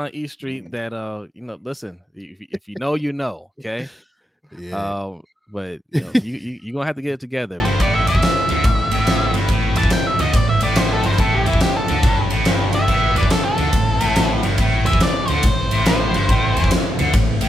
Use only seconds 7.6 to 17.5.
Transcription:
Already playing: C4 E4 A4
7.65 G1 G2 C5, ride
7.80 A1 A2 D5, kick, ride
7.95 E5
8.07 E2 E3 E5, ride
8.15 kick
8.22 muted distorted electric guitar stroke, muted fingered electric bass stroke, snare, ride
8.36 snare
8.49 D2 D3, ride
8.64 A1 A2, kick, ride
8.91 A1 A2, ride
9.07 snare, ride
9.34 G1 G2, ride
9.48 A1 A2 A3 C4 E4, kick, ride
9.76 E2 E3 A5, ride
9.83 kick
9.90 G5, muted fingered electric bass stroke, muted distorted electric guitar stroke, snare, ride
10.07 E5
10.19 D2 D3 D#5, ride
10.33 A1 A2 D5, kick, ride
10.49 E5
10.61 A1 A2 D5, ride
10.76 C5, snare, ride
10.92 A4
11.03 G1 G2 C5, ride
11.12 snare
11.18 A1 A2 A4, kick, ride
11.35 G4
11.46 E2 E3 E4, ride
11.53 kick
11.60 G4, muted fingered electric bass stroke, muted distorted electric guitar stroke, snare, ride
11.77 A4
11.88 D2 D3, ride
12.03 G1 G2, kick, ride
12.30 A1 A2, ride
12.45 G1 G2, snare, ride
12.73 E5, ride
12.88 A1 A2 E3 A3 C4, kick, crash
13.15 E2 E3 D5, ride
13.23 kick
13.30 A4, muted fingered electric bass stroke, muted distorted electric guitar stroke, snare, ride
13.45 A4
13.58 D2 D3, ride
13.73 A1 A2, kick, ride
14.00 A1 A2, ride
14.16 snare, ride
14.43 G1 G2, ride
14.58 A1 A2, kick, ride
14.86 E2 E3 E5, ride
14.93 kick
15.00 D5, muted distorted electric guitar stroke, muted fingered electric bass stroke, snare, ride
15.28 D2 D3 C5, ride
15.43 A1 A2, kick, ride
15.71 A1 A2, ride
15.86 C5, snare, ride
16.13 G1 G2, ride
16.29 A1 A2 E3 A3 C4, kick, ride
16.56 E2 E3, ride
16.64 kick
16.71 muted distorted electric guitar stroke, muted fingered electric bass stroke, snare, ride
16.99 D2 D3, ride
17.13 A1 A2, kick, ride
17.41 A1 A2, ride

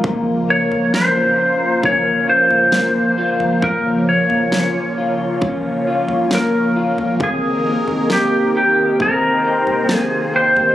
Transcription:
Already playing: F3 G#3 C4 F4 A#4
0.03 A#2 C#3 A#3 F4, kick, floor tom
0.48 A#3 C#5
0.72 floor tom
0.94 C#4 C5, snare
1.38 F4
1.82 C#4 C#5, kick, floor tom
2.28 F4 C5
2.51 floor tom
2.72 A#3, snare
3.18 F4
3.40 floor tom
3.62 A#2 A#4 C#5, kick, floor tom
4.08 A#3 C#5
4.30 floor tom
4.52 C#4, snare
4.97 F4
5.42 C#4, kick, floor tom
5.87 F4
6.08 floor tom
6.31 A#3 A#4, snare
6.76 F4
6.98 floor tom
7.20 C3 D#3 A#3 D#4 G#4 A#4, kick, floor tom
7.65 A#3
7.88 floor tom
8.10 C4 G4, snare
8.55 G4
9.00 C4 A#4 C5, kick, floor tom
9.44 G4
9.67 floor tom
9.89 A#3, snare
9.95 G#4
10.34 G4 C5
10.57 floor tom

